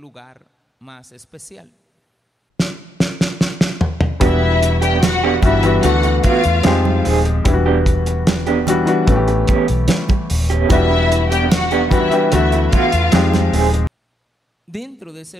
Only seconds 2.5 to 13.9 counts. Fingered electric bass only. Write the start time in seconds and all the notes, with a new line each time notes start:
4.22 E1
5.43 G1
5.84 D2
6.45 E2
6.65 F2
7.06 D#1
7.46 E1
9.08 A1
9.70 B1
10.31 D#1
10.70 E1
12.33 D2
12.93 E2
13.13 F2
13.53 D#1